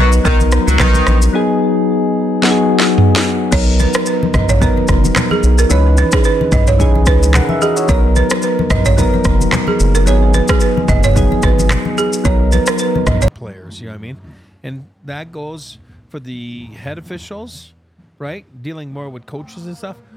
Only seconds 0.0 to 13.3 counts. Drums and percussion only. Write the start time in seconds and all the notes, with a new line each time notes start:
0.13 shaker
0.25 kick, low conga, shaker
0.40 high conga, shaker
0.52 cross-stick, shaker
0.68 high conga, shaker
0.80 kick, cross-stick, clap, high conga, low conga, shaker
0.94 high conga, shaker
1.07 cross-stick, shaker
1.22 shaker
2.43 snare
2.80 snare
2.98 mid tom
3.16 snare
3.52 kick, crash, shaker
3.79 high conga, shaker
3.94 cross-stick, shaker
4.06 shaker
4.23 high conga
4.34 kick, cross-stick, mid tom, low conga, shaker
4.49 mid tom, shaker
4.62 kick, low conga, shaker
4.77 high conga
4.88 kick, cross-stick, shaker
5.04 high conga, shaker
5.16 cross-stick, clap, high conga, low conga, shaker
5.31 high conga
5.43 shaker
5.58 shaker
5.70 shaker
5.97 high conga, shaker
6.12 kick, cross-stick, shaker
6.24 shaker
6.41 high conga
6.52 kick, mid tom, low conga, shaker
6.67 mid tom, shaker
6.80 kick, low conga, shaker
6.95 high conga
7.06 kick, cross-stick, shaker
7.22 high conga, shaker
7.34 cross-stick, clap, high conga, low conga, shaker
7.49 high conga
7.62 shaker
7.77 shaker
7.89 kick, shaker
8.16 high conga, shaker
8.30 cross-stick, shaker
8.42 shaker
8.59 high conga
8.70 kick, cross-stick, mid tom, low conga, shaker
8.85 mid tom, shaker
8.98 kick, low conga, shaker
9.14 high conga
9.24 kick, cross-stick, shaker
9.40 high conga, shaker
9.53 cross-stick, clap, high conga, low conga, shaker
9.67 high conga
9.80 shaker
9.95 shaker
10.07 shaker
10.34 high conga, shaker
10.48 kick, cross-stick, shaker
10.60 shaker
10.77 high conga
10.88 kick, mid tom, low conga, shaker
11.03 mid tom, shaker
11.16 kick, low conga, shaker
11.32 high conga
11.42 kick, cross-stick, shaker
11.59 high conga, shaker
11.71 cross-stick, clap, high conga, low conga, shaker
11.85 high conga
11.98 shaker
12.13 shaker
12.25 kick, shaker
12.52 high conga, shaker
12.67 cross-stick, shaker
12.78 shaker
12.96 high conga
13.07 kick, cross-stick, mid tom, low conga, shaker
13.22 mid tom, shaker